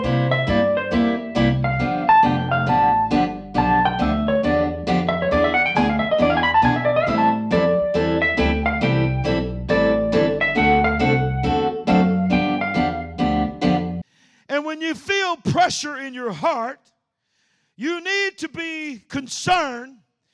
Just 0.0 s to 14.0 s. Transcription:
Already playing: C5
0.03 C3 G3 A#3 E4 G4
0.31 E5
0.47 G2 C3 G3 A#3 E4 G4 D5
0.77 C5
0.91 E2 C3 G3 A#3 E4 G4 E5
1.35 C2 C3 G3 A#3 E4 G4
1.64 F5
1.79 G1 D3 F3 B3 D4 G4
2.09 A5
2.22 F1 D3 F3 B3 D4 G4 G5
2.51 F5
2.66 A1 D3 F3 B3 D4 G4 A5
3.11 G1 D3 F3 B3 D4 G4
3.54 B1 D3 F3 B3 D4 G4 A5
3.85 G5
3.99 D2 D3 F3 B3 D4 G4 E5
4.28 C#5
4.43 E2 D3 F3 B3 D4 G4 D5
4.87 F2 D3 F3 B3 D4 G4
5.09 E5
5.22 C#5
5.31 E2 E3 B3 D4 G#4 D5
5.44 E5
5.54 F#5
5.66 G5
5.75 D2 E3 B3 D4 G#4 G#5
5.90 F5
5.99 E5
6.04 muted upright bass stroke
6.11 D#5
6.18 E2 E3 B3 D4 G#4 D5
6.30 F5
6.37 G#5
6.43 B5
6.54 A5
6.62 B2 E3 B3 D4 G#4 G#5
6.76 E5
6.85 D5
6.96 F5
7.06 A2 E3 G3 C4 E4 A4 E5
7.18 A5
7.51 F2 E3 G3 C4 E4 A4 D5
7.80 muted upright bass stroke
7.94 E2 E3 G3 C4 E4 A4
8.22 E5
8.37 D2 E3 G3 C4 E4 A4 G5
8.66 F5
8.81 C2 E3 G3 C4 E4 A4 G5
9.24 B1 E3 G3 C4 E4 A4
9.69 A1 E3 G3 C4 E4 A4 D5
10.12 G1 E3 G3 C4 E4 A4
10.41 E5
10.55 D2 D3 A3 C4 F#4 A4 F#5
10.84 F5
10.99 C2 D3 A3 C4 F#4 A4 F#5
11.43 E2 D3 A3 C4 F#4 A4
11.87 F#2 D3 A3 C4 F#4 A4 F5
12.30 G2 D3 F3 B3 D4 G4 G5
12.61 F5
12.74 E2 D3 F3 B3 D4 G4
13.18 D2 D3 F3 B3 D4 G4
13.61 F2 D3 F3 B3 D4 G4

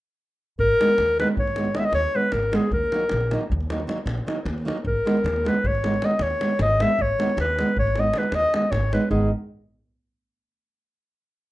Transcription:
0.59 G#1 A#4, davul low
0.80 D#3 G#3 B3 D#4, davul high
0.90 davul high
0.98 D#2, davul high
1.09 davul high
1.19 D#3 G#3 B3 D#4 B4, davul high
1.29 davul high
1.37 G#1 C#5, davul low
1.47 davul high
1.56 D#3 G#3 B3 D#4, davul high
1.65 davul high
1.75 D#3 G#3 B3 D#4 D#5, davul high
1.80 E5, davul high
1.85 D#5
1.92 D#2 C#5, davul high
2.14 D#3 G#3 B3 D#4 B4
2.32 G#1 A#4, davul high
2.43 davul high
2.52 D#3 G#3 B3 D#4, davul high
2.56 G#4
2.62 davul high
2.71 D#2 A#4, davul low
2.92 D#3 F#3 A#3 D#4, davul high
3.01 davul high
3.09 A#1, davul high
3.21 davul high
3.31 D#3 F#3 A#3 D#4, davul high
3.41 davul high
3.50 D#2, davul low
3.61 davul high
3.70 D#3 F#3 A#3 D#4, davul high
3.80 davul high
3.87 D#3 F#3 A#3 D#4, davul high
3.98 davul high
4.06 A#1, davul high
4.18 davul high
4.26 D#3 F#3 A#3 D#4, davul high
4.45 D#2, davul high
4.58 davul high
4.65 D#3 F#3 A#3 D#4, davul high
4.78 davul high
4.85 G#1 A#4, davul low
5.05 D#3 G#3 B3 D#4, davul high
5.17 davul high
5.24 D#2, davul high
5.36 davul high
5.45 D#3 G#3 B3 D#4 B4, davul high
5.55 davul high
5.64 G#1 C#5, davul low
5.75 davul high
5.84 D#3 G#3 B3 D#4, davul high
5.94 davul high
6.02 D#3 G#3 B3 D#4 D#5, davul high
6.11 davul high
6.19 D#2 C#5, davul high
6.30 davul high
6.40 D#3 G#3 B3 D#4, davul high
6.59 G#1 D#5, davul high
6.71 davul high
6.79 D#3 G#3 B3 D#4 E5, davul high
6.90 davul high
6.99 G#1 C#5, davul low
7.19 D#3 G#3 B3 D#4, davul high
7.30 davul high
7.37 D#2 B4, davul high
7.59 D#3 G#3 B3 D#4, davul high
7.69 davul high
7.76 G#1 C#5, davul low
7.87 davul high
7.96 D#3 G#3 B3 D#4, davul high
8.00 D#5
8.13 D#3 G#3 B3 D#4, davul high
8.18 B4
8.23 davul high
8.32 D#2 D#5, davul high
8.53 D#3 G#3 B3 D#4 D#5, davul high
8.62 davul high
8.71 G#1 C#5, davul high, davul low
8.83 davul high
8.92 D#3 G#3 B3 D#4 B4, davul high
9.02 davul high
9.10 G#1 D#3 G#3 B3 D#4 G#4, davul low

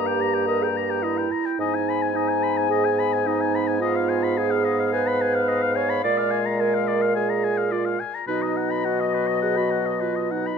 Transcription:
Already playing: G2 A#3 G4 A#5
0.07 G5
0.21 A#5
0.34 G5
0.47 A#4 D#5
0.62 G#4 G5
0.76 G4 A#5
0.90 G5
1.03 E4 D#5
1.18 G5
1.32 A#5
1.46 G5
1.59 G#2 B3 D#4 D#5 G#5
1.75 G#5
1.89 B5
2.02 G#5
2.15 D#4 D#5
2.29 G#5
2.43 B5
2.58 G#5
2.69 G#4 D#5
2.85 G#5
2.99 B5
3.13 G#5
3.26 D#4 D#5
3.41 G#5
3.55 B5
3.68 G#5
3.80 F4 D#5 F5
3.96 F5
4.09 G#5
4.23 B5
4.37 G#4 G#5
4.51 F5
4.65 D#5
4.80 F5
4.92 B4 G#5
5.07 B5
5.21 G#5
5.35 F5
5.48 D#5
5.62 F5
5.76 C#5 G#5
5.90 B5
6.04 A#2 G#3 D5
6.18 F5
6.31 G#5
6.46 A#5
6.60 A#4 G#5
6.74 F5
6.88 D5
7.02 F5
7.16 G#4 G#5
7.30 A#5
7.44 G#5
7.58 F5
7.72 F4 D5
7.85 F5
8.00 G#5
8.14 A#5
8.27 B2 F#3 D#4 B4 D#5
8.42 D#5
8.57 F#5
8.71 B5
8.85 F#4 F#5
9.00 D#5
9.14 B4
9.28 D#5
9.42 G#4 F#5
9.57 F#4 B5
9.71 F#5
9.86 D#5
10.01 F4 B4
10.16 D#5
10.31 D#4 F#5
10.47 B5

